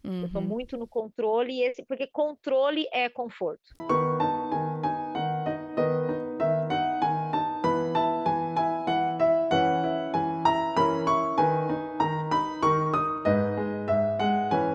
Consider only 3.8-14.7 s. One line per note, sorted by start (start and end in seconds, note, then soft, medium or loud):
3.89 4.20 D#3 medium
3.89 5.74 B3 soft
3.89 5.74 B4 soft
3.89 4.18 C#6 medium
4.20 4.52 D#4 soft
4.20 4.49 A5 medium
4.52 4.83 D#3 soft
4.52 4.71 G#5 medium
4.83 5.15 D#4 soft
4.83 5.12 G#5 medium
5.15 5.46 D#3 soft
5.15 5.47 F#5 medium
5.46 5.77 D#4 soft
5.46 5.76 D#5 medium
5.77 6.08 D#3 medium
5.77 7.61 B3 soft
5.77 7.61 B4 soft
5.77 6.15 D#5 medium
6.09 6.39 D#4 soft
6.40 6.71 D#3 medium
6.40 6.59 E5 medium
6.70 7.02 D#4 medium
6.70 7.02 F#5 medium
7.02 7.33 D#3 soft
7.02 7.30 G#5 medium
7.33 7.64 D#4 soft
7.33 7.65 A5 medium
7.64 7.95 E3 medium
7.64 9.48 B3 soft
7.64 9.48 B4 soft
7.64 7.95 B5 medium
7.95 8.26 E4 medium
7.95 8.27 A5 medium
8.26 8.57 E3 medium
8.26 8.55 G#5 medium
8.56 8.88 E4 medium
8.56 8.89 G#5 medium
8.87 9.19 E3 medium
8.87 9.07 F#5 medium
9.20 9.51 E4 medium
9.20 9.52 E5 medium
9.51 9.82 E3 medium
9.51 10.73 C#4 soft
9.51 10.72 B4 soft
9.51 10.10 F#5 loud
9.84 10.14 E4 medium
10.14 10.45 E3 medium
10.14 10.42 G#5 medium
10.45 10.76 E4 medium
10.45 10.73 A#5 medium
10.77 11.07 E3 medium
10.77 11.34 C#4 soft
10.77 11.34 A#4 soft
10.77 11.07 B5 loud
11.07 11.37 E4 medium
11.07 11.38 C#6 loud
11.38 11.68 D#3 medium
11.38 11.68 D#4 soft
11.38 12.59 B4 soft
11.38 12.00 G#5 medium
11.69 12.00 D#4 medium
12.00 12.31 D#3 medium
12.00 12.19 A#5 medium
12.31 12.61 D#4 medium
12.31 12.63 B5 medium
12.63 12.93 D#3 medium
12.63 12.93 D#4 soft
12.63 13.22 A#4 soft
12.63 12.94 C#6 loud
12.94 13.24 D#4 medium
12.94 13.13 D#6 medium
13.25 13.56 G#2 medium
13.25 14.48 D#4 soft
13.25 14.48 B4 soft
13.25 13.88 D#5 medium
13.57 13.88 G#3 medium
13.88 14.19 G#2 medium
13.88 14.16 E5 medium
14.19 14.51 G#3 medium
14.19 14.52 F#5 medium
14.51 14.75 E3 medium
14.51 14.75 C#4 soft
14.51 14.75 B4 soft
14.51 14.71 G#5 medium